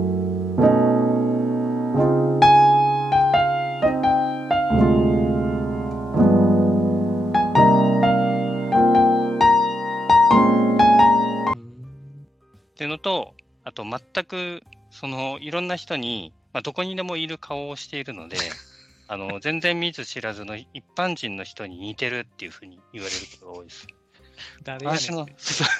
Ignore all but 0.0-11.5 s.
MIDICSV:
0, 0, Header, 1, 2, 480
1, 0, Start_track
1, 0, Tempo, 689655
1, 1375, Time_signature, 4, 2, 24, 8
1, 3300, Tempo, 702576
1, 6180, Tempo, 685714
1, 7985, End_track
2, 0, Start_track
2, 0, Title_t, "Grand piano"
2, 0, Program_c, 0, 0
2, 0, Note_on_c, 0, 42, 40
2, 0, Note_on_c, 0, 54, 44
2, 0, Note_on_c, 0, 57, 36
2, 0, Note_on_c, 0, 64, 44
2, 401, Note_off_c, 0, 57, 0
2, 404, Note_on_c, 0, 47, 58
2, 412, Note_on_c, 0, 57, 51
2, 422, Note_off_c, 0, 42, 0
2, 425, Note_off_c, 0, 54, 0
2, 426, Note_on_c, 0, 61, 49
2, 428, Note_off_c, 0, 64, 0
2, 438, Note_on_c, 0, 63, 69
2, 1352, Note_on_c, 0, 49, 45
2, 1365, Note_on_c, 0, 60, 48
2, 1367, Note_off_c, 0, 47, 0
2, 1368, Note_off_c, 0, 63, 0
2, 1371, Note_off_c, 0, 57, 0
2, 1378, Note_off_c, 0, 61, 0
2, 1378, Note_on_c, 0, 63, 47
2, 1389, Note_on_c, 0, 65, 53
2, 1684, Note_on_c, 0, 80, 106
2, 2171, Note_on_c, 0, 79, 81
2, 2193, Note_off_c, 0, 80, 0
2, 2322, Note_on_c, 0, 77, 76
2, 2334, Note_off_c, 0, 79, 0
2, 2637, Note_off_c, 0, 77, 0
2, 2653, Note_off_c, 0, 60, 0
2, 2660, Note_on_c, 0, 75, 73
2, 2663, Note_on_c, 0, 60, 43
2, 2673, Note_off_c, 0, 63, 0
2, 2684, Note_on_c, 0, 63, 50
2, 2695, Note_off_c, 0, 75, 0
2, 2808, Note_on_c, 0, 79, 82
2, 3121, Note_off_c, 0, 79, 0
2, 3137, Note_on_c, 0, 77, 71
2, 3270, Note_on_c, 0, 38, 49
2, 3289, Note_off_c, 0, 49, 0
2, 3296, Note_on_c, 0, 48, 42
2, 3298, Note_off_c, 0, 60, 0
2, 3308, Note_off_c, 0, 63, 0
2, 3308, Note_off_c, 0, 65, 0
2, 3323, Note_on_c, 0, 56, 44
2, 3346, Note_on_c, 0, 65, 55
2, 4075, Note_off_c, 0, 77, 0
2, 4243, Note_off_c, 0, 38, 0
2, 4254, Note_on_c, 0, 43, 52
2, 4256, Note_off_c, 0, 48, 0
2, 4266, Note_on_c, 0, 53, 43
2, 4268, Note_off_c, 0, 56, 0
2, 4278, Note_on_c, 0, 56, 48
2, 4280, Note_off_c, 0, 65, 0
2, 4292, Note_on_c, 0, 59, 53
2, 5079, Note_on_c, 0, 80, 76
2, 5113, Note_off_c, 0, 80, 0
2, 5219, Note_off_c, 0, 43, 0
2, 5221, Note_on_c, 0, 82, 86
2, 5225, Note_off_c, 0, 53, 0
2, 5227, Note_on_c, 0, 48, 57
2, 5229, Note_on_c, 0, 55, 44
2, 5231, Note_off_c, 0, 56, 0
2, 5236, Note_on_c, 0, 58, 45
2, 5238, Note_off_c, 0, 59, 0
2, 5239, Note_on_c, 0, 63, 54
2, 5529, Note_off_c, 0, 82, 0
2, 5546, Note_on_c, 0, 77, 73
2, 6001, Note_off_c, 0, 77, 0
2, 6018, Note_on_c, 0, 79, 71
2, 6020, Note_off_c, 0, 58, 0
2, 6030, Note_on_c, 0, 58, 47
2, 6037, Note_on_c, 0, 60, 44
2, 6050, Note_on_c, 0, 65, 51
2, 6163, Note_off_c, 0, 79, 0
2, 6173, Note_on_c, 0, 79, 77
2, 6495, Note_on_c, 0, 82, 90
2, 6520, Note_off_c, 0, 79, 0
2, 6966, Note_off_c, 0, 82, 0
2, 6977, Note_on_c, 0, 82, 90
2, 7125, Note_on_c, 0, 46, 49
2, 7125, Note_on_c, 0, 84, 95
2, 7135, Note_on_c, 0, 56, 40
2, 7138, Note_off_c, 0, 60, 0
2, 7138, Note_off_c, 0, 82, 0
2, 7141, Note_off_c, 0, 58, 0
2, 7144, Note_off_c, 0, 48, 0
2, 7146, Note_off_c, 0, 55, 0
2, 7149, Note_on_c, 0, 60, 44
2, 7150, Note_off_c, 0, 63, 0
2, 7151, Note_off_c, 0, 65, 0
2, 7159, Note_on_c, 0, 61, 49
2, 7441, Note_off_c, 0, 84, 0
2, 7466, Note_on_c, 0, 80, 93
2, 7604, Note_on_c, 0, 82, 89
2, 7622, Note_off_c, 0, 80, 0
2, 7919, Note_off_c, 0, 82, 0
2, 7937, Note_on_c, 0, 84, 78
2, 7985, Note_off_c, 0, 46, 0
2, 7985, Note_off_c, 0, 56, 0
2, 7985, Note_off_c, 0, 60, 0
2, 7985, Note_off_c, 0, 61, 0
2, 7985, Note_off_c, 0, 84, 0
2, 7985, End_track
0, 0, End_of_file